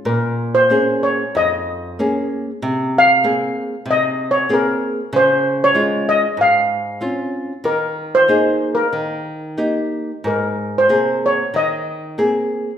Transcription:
<<
  \new Staff \with { instrumentName = "Steel pan" } { \time 4/4 \key aes \major \tempo 4 = 94 bes'8. c''8. des''8 ees''4. r8 | r8 f''4. \tuplet 3/2 { ees''4 des''8 } bes'8. r16 | c''8. des''8. ees''8 f''4. r8 | bes'8. c''4 bes'4. r8. |
bes'8. c''8. des''8 ees''4. r8 | }
  \new Staff \with { instrumentName = "Nylon-string guitar" } { \time 4/4 \key aes \major bes,4 <bes des' aes'>4 f,4 <bes des' aes'>4 | c4 <bes c' aes'>4 c4 <bes c' aes'>4 | des4 <aes des' f'>4 aes,4 <c' des' f'>4 | ees4 <bes ees' aes'>4 ees4 <bes ees' g'>4 |
aes,4 <c bes aes'>4 ees4 <bes c' aes'>4 | }
>>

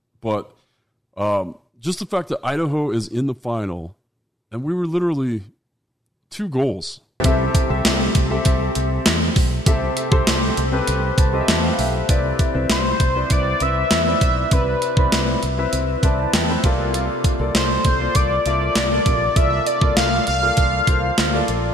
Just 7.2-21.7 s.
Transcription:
<<
  \new Staff \with { instrumentName = "Analog synth lead" } { \time 4/4 \key c \major \tempo 4 = 99 r1 | r1 | r4 c''4 d''8 e''4. | b'4. r2 r8 |
r4 c''8 c''8 d''8 d''4. | e''8 d''8 f''8 f''2 r8 | }
  \new Staff \with { instrumentName = "Grand piano" } { \time 4/4 \key c \major << { r1 | r2 r8 a''8 g''16 f''16 e''8 | r1 | r2 r8 a''16 a''16 g''8 f''8 |
r1 | r1 | } \\ { <c' g' a' e''>8 r16 <c' g' a' e''>8. r16 <c' g' a' e''>4. r8. | <c' g' a' e''>8 r16 <c' g' a' c''>8. r16 <c' g' a' b'>8. r16 <c' g' a' ees'' e''>8. r8 | <c' e' b' d''>8 r16 <c' e' b' e''>8. r16 <c' e' b' d''>8 r16 <c' e' b' e''>8 r16 <c' e' b' d''>8 r16 | <c' e' b' d''>8 r16 <c' e' b' d''>8. r16 <c' e' b' e''>8 r16 <c' e' b' d''>8 r16 <c' e' b' e''>16 <bes f' a' d''>8~ |
<bes f' a' d''>8 r16 <bes f' a' d''>8. r16 <bes f' a' d''>8 r16 <bes f' a' e''>8 r16 <bes f' a' d''>8 r16 | <bes f' a' d''>8 r16 <bes f' a' d''>8. r16 <bes f' a' d''>8 r16 <bes f' a' c''>8 r16 <bes f' a' d''>8 r16 | } >> }
  \new Staff \with { instrumentName = "Grand piano" } { \clef bass \time 4/4 \key c \major c4. r2 r8 | c4. r2 r8 | c4. r2 r8 | c4. r2 c8~ |
c4 r2 r8 c8~ | c4 r2. | }
  \new Staff \with { instrumentName = "Fretless electric bass" } { \clef bass \time 4/4 \key c \major c,8 r16 c,16 c,8 c,8 c,8 c,8 e,8 b,,8 | c,8 r16 c,16 c,8 c,8 c,8 c,8 e,8 b,,8 | c,8 r16 c,16 c,8 c,8 c,8 c,8 e,8 b,,8 | c,8 r16 c,16 c,8 c,8 c,8 c,8 e,8 c,8~ |
c,8 r16 c,16 c,8 c,8 c,8 c,8 c,8 bes,,8 | c,8 r16 c,16 c,8 c,8 c,8 c,8 d,8 bes,,8 | }
  \new DrumStaff \with { instrumentName = "Drums" } \drummode { \time 4/4 <hh bd>8 <hh bd>8 <hh sn>8 <hh bd>8 <hh bd>8 hh8 <hh sn>8 <hho bd>8 | <hh bd>8 hh16 bd16 <hh sn>8 hh8 hh8 <hh bd>8 <hh sn>8 hho8 | <hh bd>8 <hh bd>8 <hh sn>8 <hh bd>8 <hh bd>8 hh8 <hh sn>8 <hh bd>8 | <hh bd>8 hh16 bd16 <hh sn>8 hh8 hh8 <hh bd>8 <hh sn>8 <hh bd>8 |
hh8 <hh bd>8 <hh sn>8 <hh bd>8 <hh bd>8 hh8 <hh sn>8 <hh bd>8 | <hh bd>8 hh16 bd16 <hh sn>8 hh8 <hh bd>8 <hh bd>8 <hh sn>8 hh8 | }
>>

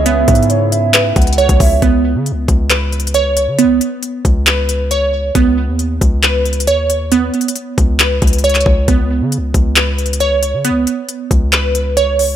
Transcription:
<<
  \new Staff \with { instrumentName = "Soft synth lead" } { \time 4/4 \key b \mixolydian \tempo 4 = 136 e''4 cis''8 e''4 fis''4 e''8 | r1 | r1 | r1 |
r1 | r1 | r1 | }
  \new Staff \with { instrumentName = "Synth pluck" } { \time 4/4 \key b \mixolydian <b b' cis''>2 b'4 cis''4 | b2 b'4 cis''4 | b2 b'4 cis''4 | b2 b'4 cis''4 |
b2 b'4 cis''4 | b2 b'4 cis''4 | b2 b'4 cis''4 | }
  \new Staff \with { instrumentName = "Ambient pad" } { \time 4/4 \key b \mixolydian <cis b e' gis'>1 | r1 | r1 | r1 |
r1 | r1 | r1 | }
  \new Staff \with { instrumentName = "Grand piano" } { \time 4/4 \key b \mixolydian <cis b e'>1 | r1 | r1 | r1 |
r1 | r1 | r1 | }
  \new Staff \with { instrumentName = "808-style bass" } { \clef bass \time 4/4 \key b \mixolydian cis,8 gis,2 cis,8. cis,16 cis,8 | cis,8. cis16. cis,16. cis,2~ cis,16 cis16~ | cis32 cis,16. r4 cis,2~ cis,8 | cis,8. dis,8. cis,4. dis,4~ |
dis,8 r4 cis,4 cis,4 cis,8 | cis,8. cis16. cis,16. cis,2~ cis,16 cis16~ | cis32 cis,16. r4 cis,2~ cis,8 | }
  \new DrumStaff \with { instrumentName = "Drums" } \drummode { \time 4/4 \tuplet 3/2 { hh16 r16 r16 <hh bd>16 hh16 hh16 } hh8 hh8 <hc hh>8 <hh bd>32 hh32 hh32 hh32 hh16 <hh bd>16 <hho bd>8 | <hh bd>4 hh8 <hh bd>8 \tuplet 3/2 { <hc hh>16 r16 r16 hh16 hh16 hh16 } hh8 hh8 | hh8 hh8 hh8 <hh bd>8 <hc hh>8 hh8 hh4 | <hh bd>4 hh8 <hh bd>8 \tuplet 3/2 { <hc hh>16 r16 r16 hh16 hh16 hh16 } hh8 hh8 |
\tuplet 3/2 { hh16 r16 r16 hh16 hh16 hh16 } hh8 <hh bd>8 <hc hh>8 <hh bd>32 hh32 hh32 hh32 hh32 hh32 <hc hh>32 hh32 bd8 | <hh bd>4 hh8 <hh bd>8 \tuplet 3/2 { <hc hh>16 r16 r16 hh16 hh16 hh16 } hh8 hh8 | hh8 hh8 hh8 <hh bd>8 <hc hh>8 hh8 hh8 hho8 | }
>>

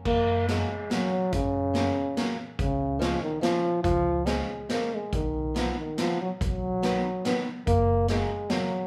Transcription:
<<
  \new Staff \with { instrumentName = "Steel-string acoustic guitar" } { \clef bass \time 3/4 \key fis \major \tempo 4 = 142 r4 <fis ais cis'>8 r8 <fis ais cis'>8 r8 | r4 <fis ais cis'>8 r8 <fis ais cis'>8 r8 | r4 <eis gis cis'>8 r8 <eis gis cis'>8 r8 | r4 <eis gis cis'>8 r8 <eis gis cis'>8 r8 |
r4 <dis fis b>8 r8 <dis fis b>8 r8 | r4 <dis fis b>8 r8 <dis fis b>8 r8 | r4 <cis fis ais>8 r8 <cis fis ais>8 r8 | }
  \new Staff \with { instrumentName = "Euphonium" } { \clef bass \time 3/4 \key fis \major ais4 gis4 fis4 | cis2~ cis8 r8 | cis4 eis8 dis8 eis4 | eis4 gis4 ais8 gis8 |
dis4 eis8 dis8 eis8 fis8 | fis2~ fis8 r8 | ais4 gis4 fis4 | }
  \new Staff \with { instrumentName = "Upright bass" } { \clef bass \time 3/4 \key fis \major fis,2 r4 | fis,2 r4 | cis,2 r4 | cis,2 r4 |
b,,2 r4 | b,,2 r4 | fis,,2 r4 | }
  \new DrumStaff \with { instrumentName = "Drums" } \drummode { \time 3/4 <cymc bd>4 <hh sn>4 <hh sn>4 | <hh bd>4 <hh sn>4 <hh sn>4 | <hh bd>4 <hh sn>4 <hh sn>4 | <hh bd>4 <hh sn>4 <hh sn>4 |
<hh bd>4 <hh sn>4 <hh sn>4 | <hh bd>4 <hh sn>4 <hh sn>4 | <hh bd>4 <hh sn>4 <hh sn>4 | }
>>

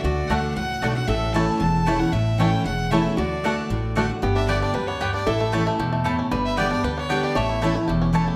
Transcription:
<<
  \new Staff \with { instrumentName = "Fiddle" } { \time 4/4 \key a \mixolydian \tempo 4 = 230 d''4 fis''4 fis''4. fis''8 | e''4 a''4 a''4. fis''8 | e''4 g''4 fis''4 e''4 | d''2. r4 |
r8 e''8 d''8 d''8 b'8 cis''4 d''8 | e''4. r2 r8 | r8 e''8 d''8 d''8 b'8 cis''4 d''8 | e''4. r2 r8 | }
  \new Staff \with { instrumentName = "Mandolin" } { \time 4/4 \key a \mixolydian r4 <a fis' d'' fis''>8 r4. <a fis' d'' fis''>8 r8 | r4 <a e' cis'' a''>8 r4. <a e' cis'' a''>8 r8 | r4 <a e' cis'' a''>8 r4. <a e' cis'' a''>8 r8 | r4 <a fis' d'' fis''>8 r4. <a fis' d'' fis''>8 r8 |
r4 <b g' d'' g''>8 r4. <b g' d'' g''>8 r8 | r4 <a e' cis'' a''>8 r4. <a e' cis'' a''>8 r8 | r4 <b g' d'' g''>8 r4. <b g' d'' g''>8 r8 | r4 <a e' cis'' a''>8 r4. <a e' cis'' a''>8 r8 | }
  \new Staff \with { instrumentName = "Resonator guitar played with a steel bar" } { \time 4/4 \key a \mixolydian fis'1 | a'1~ | a'1 | fis'2.~ fis'8 r8 |
g'1 | a'1 | b'1 | cis''2.~ cis''8 r8 | }
  \new Staff \with { instrumentName = "Five-string banjo" } { \time 4/4 \key a \mixolydian r4 <a d'>8 r4. <a d'>8 r8 | r4 <a cis' e'>8 r4. <a cis' e'>8 r8 | r4 <a cis' e'>8 r4. <a cis' e'>8 r8 | r4 <a d'>8 r4. <a d'>8 r8 |
b8 d'8 g'8 d'8 g8 b8 g'8 d'8 | e'8 a8 g'8 a8 g'8 a8 g'8 cis'8 | g4 g8 d'8 g'8 b8 d'8 g'8 | a8 e'8 a8 e'8 g'8 cis'8 e'8 g'8 | }
  \new Staff \with { instrumentName = "Steel-string acoustic guitar" } { \time 4/4 \key a \mixolydian << { r4 <d a d' fis'>4 r4 <d a d' fis'>8 <d' fis'>8 | r4 <e a cis' e'>4 r4 <e a cis' e'>8 <cis' e'>8 | r4 <e a cis' e'>4 r4 <e a cis' e'>4 | r4 <d a d' fis'>4 r4 <d a d' fis'>8 <d' fis'>8 |
r4 <d g b g'>4 r2 | r4 <e a cis' e'>4 r2 | r4 <d g b g'>8 <b g'>8 r4 <d g b g'>4 | r4 <e a cis' e'>8 <cis' e'>8 r4 <e a cis' e'>4 | } \\ { d2 a,2 | a,2 e,2 | a,2 e,2 | d2 a,2 |
g,2 fis,4 g,4 | a,2 b,4 a,4 | g,2 d2 | a,2 e,2 | } >> }
  \new Staff \with { instrumentName = "Upright bass" } { \clef bass \time 4/4 \key a \mixolydian d,4 d,4 cis,4 b,,4 | a,,2 e,,2 | a,,2 e,,2 | d,2 a,,2 |
g,,2 d,2 | a,,2 e,2 | g,,2 d,2 | a,,2 e,,2 | }
>>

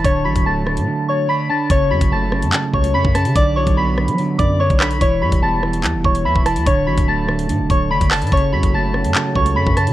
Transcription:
<<
  \new Staff \with { instrumentName = "Synth bell" } { \time 4/4 \key fis \phrygian \tempo 4 = 145 <cis'' cis'''>8 <b'' b'''>8 <a'' a'''>4. <cis'' cis'''>8 <b'' b'''>8 <a'' a'''>8 | <cis'' cis'''>8 <b'' b'''>8 <a'' a'''>4. <cis'' cis'''>8 <b'' b'''>8 <a'' a'''>8 | <d'' d'''>8 <cis'' cis'''>8 <b'' b'''>4. <d'' d'''>8 <cis'' cis'''>8 <b'' b'''>8 | <cis'' cis'''>8 <b'' b'''>8 <a'' a'''>4. <cis'' cis'''>8 <b'' b'''>8 <a'' a'''>8 |
<cis'' cis'''>8 <b'' b'''>8 <a'' a'''>4. <cis'' cis'''>8 <b'' b'''>8 <a'' a'''>8 | <cis'' cis'''>8 <b'' b'''>8 <a'' a'''>4. <cis'' cis'''>8 <b'' b'''>8 <a'' a'''>8 | }
  \new Staff \with { instrumentName = "French horn section" } { \time 4/4 \key fis \phrygian r1 | r1 | r1 | r1 |
r1 | <fis fis' a' cis''>1 | }
  \new Staff \with { instrumentName = "Clean electric guitar" } { \clef bass \time 4/4 \key fis \phrygian d8 fis8 a8 d8 d4 d'8 d8 | cis8 fis8 a8 cis8 cis4 cis'8 cis8 | d8 fis8 b8 d8 d4 d'8 d8 | e8 g8 b8 e8 e4 e'8 e8 |
d8 fis8 a8 d8 d4 d'8 d8 | cis8 fis8 a8 cis8 cis4 cis'8 cis8 | }
  \new Staff \with { instrumentName = "808-style bass" } { \clef bass \time 4/4 \key fis \phrygian d,,8 a,,16 d,,4 a,16 r2 | fis,,8 fis,16 fis,,16 fis,,8. fis,16 r8 cis,8 fis,16 fis,8 cis16 | b,,8. b,,4 fis8. fis,8. b,,8. | e,,8 g,16 e,,16 e,,4 e,16 e,,16 e,,8 e,16 e,,8 e,16 |
d,,8 a,,16 d,,4~ d,,16 a,16 d,,16 d,,8 fis,,16 fis,,8 a,16 | fis,,8 fis,16 fis,,16 fis,,8. fis,16 r8 cis,8 fis,16 fis,8 cis16 | }
  \new DrumStaff \with { instrumentName = "Drums" } \drummode { \time 4/4 <hh bd>8. <hh bd>16 r8 ss16 hh16 r4 r4 | <hh bd>8. <hh bd>16 r8 ss16 hh16 <hc hh>8 bd16 hh16 r16 bd16 <hh ss>16 hh16 | <hh bd>8. <hh bd>16 r8 ss16 hh16 hh8 <hh bd>8 r16 <hh bd>16 <hc ss>16 hh16 | <hh bd>8. <hh bd>16 r8 ss16 hh16 <hc hh>8 bd16 hh16 r16 bd16 <hh ss>16 hh16 |
<hh bd>8. <hh bd>16 r8 ss16 hh16 hh8 <hh bd>8 r16 <hh bd>16 <hc hho ss>16 hh32 hh32 | <hh bd>32 hh8 r32 <hh bd>16 r8 ss16 hh16 <hc hh>8 bd16 hh16 r16 bd16 <hh ss>16 hh16 | }
>>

